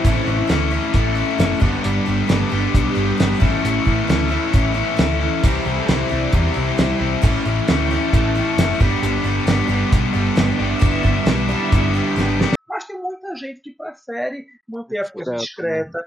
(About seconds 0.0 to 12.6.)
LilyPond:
<<
  \new Staff \with { instrumentName = "String machine" } { \time 4/4 \key g \lydian \tempo 4 = 134 c'8 e'8 r2. | d''8 a'8 g'4 g'2 | r8 b'8 e''8 cis''8 b'8 a'8 e'8 r8 | r8 a'8 c''8 d''8 e''8 c''8 r4 |
r4 g''8 a''8 g''8 a''8 g''8 a''8 | b''8 r2 e''8 g''8 e''8~ | e''4 e''8 e''4 g''4 r8 | }
  \new Staff \with { instrumentName = "Twelve-string acoustic guitar" } { \time 4/4 \key g \lydian <a, e a cis' e'>8 <a cis' e'>8 <e a cis' e'>8 <a cis' e'>4 <a cis' e'>8 <e a cis' e'>8 <g, d g b d' g'>8~ | <g, d g b d' g'>8 <g b d' g'>8 <g b d' g'>8 <g b d' g'>4 <g b d' g'>8 <g b d' g'>8 <a, e a cis' e'>8~ | <a, e a cis' e'>8 <a cis' e'>8 <e a cis' e'>8 <a cis' e'>4 <a cis' e'>8 <e a cis' e'>4 | <c e g c' e'>8 <g c' e'>8 <e g c' e'>8 <g c' e'>4 <g c' e'>8 <e g c' e'>4 |
<a, e a cis' e'>8 <a cis' e'>8 <e a cis' e'>8 <a cis' e'>4 <a cis' e'>8 <e a cis' e'>8 <g, d g b d' g'>8~ | <g, d g b d' g'>8 <g b d' g'>8 <g b d' g'>8 <g b d' g'>4 <g b d' g'>8 <g b d' g'>4 | <g, d g b d' g'>8 <g b d' g'>8 <g b d' g'>8 <g b d' g'>4 <g b d' g'>8 <g b d' g'>4 | }
  \new Staff \with { instrumentName = "Overdriven electric guitar" } { \time 4/4 \key g \lydian <a, e a cis' e'>8 <a cis' e'>8 <e a cis' e'>8 <a cis' e'>8 <a, e a cis' e'>8 <a cis' e'>4 <g, d g b d'>8 | <g, d g b d'>8 <g b d'>8 <d g b d'>8 <g b d'>8 <g, d g b d'>8 <g b d'>4 <a, e a cis' e'>8 | <a, e a cis' e'>8 <a cis' e'>8 <e a cis' e'>8 <a cis' e'>8 <a, e a cis' e'>8 <a cis' e'>4 <a cis' e'>8 | <c e g c' e'>8 <g c' e'>8 <e g c' e'>8 <g c' e'>8 <c e g c' e'>8 <g c' e'>4 <g c' e'>8 |
<a, e a cis' e'>8 <a cis' e'>8 <e a cis' e'>8 <a cis' e'>8 <a, e a cis' e'>8 <a cis' e'>4 <g, d g b d'>8 | <g, d g b d'>8 <g b d'>8 <d g b d'>8 <g b d'>8 <g, d g b d'>8 <g b d'>4 <g b d'>8 | <g, d g b d'>8 <g b d'>8 <d g b d'>8 <g b d'>8 <g, d g b d'>8 <g b d'>4 <g b d'>8 | }
  \new Staff \with { instrumentName = "Distorted electric guitar" } { \clef bass \time 4/4 \key g \lydian <a, e a>2 <a, e a>4. <g, d g>8~ | <g, d g>4. <g, d g>2 <a, e a>8~ | <a, e a>4. <a, e a>2 r8 | <c g c'>2 <c g c'>2 |
<a, e a>2 <a, e a>4. <g, d g>8~ | <g, d g>4. <g, d g>2 <g, d g>8~ | <g, d g>4. <g, d g>2 r8 | }
  \new Staff \with { instrumentName = "Picked electric bass" } { \clef bass \time 4/4 \key g \lydian a,,8 a,,8 d,4 a,,4 fis,,8 g,,8 | g,,8 g,,8 g,,8 g,,8 b,,8 g,,8 g,,8 a,,8 | a,,8 a,,8 d,4 a,,4 d,4 | c,8 c,8 c,8 c,8 e,8 c,8 c,8 c,8 |
a,,8 a,,8 d,4 a,,4 fis,,8 g,,8 | g,,8 g,,8 g,,8 g,,8 b,,8 g,,8 g,,8 g,,8 | g,,8 g,,8 b,,4 g,,4 gis,,4 | }
  \new DrumStaff \with { instrumentName = "Drums" } \drummode { \time 4/4 <hh bd>4 <hh sn>4 <hh bd>4 <hh sn>8 <bd sn>8 | hh4 <hh sn>4 <hh bd>4 <hh sn>8 <bd sn>8 | hh8 bd8 <hh sn>4 <hh bd>4 <hh sn>4 | <hh bd>4 <hh sn>4 <hh bd>4 <hh sn>4 |
<hh bd>4 <hh sn>8 sn8 <hh bd>4 <hh sn>8 bd8 | hh4 <hh sn>4 <hh bd>4 <hh sn>4 | <hh bd>8 bd8 <hh sn>4 <hh bd>4 sn8 sn8 | }
>>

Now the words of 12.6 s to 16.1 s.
Mas tem muita gente que prefere manter a coisa discreta.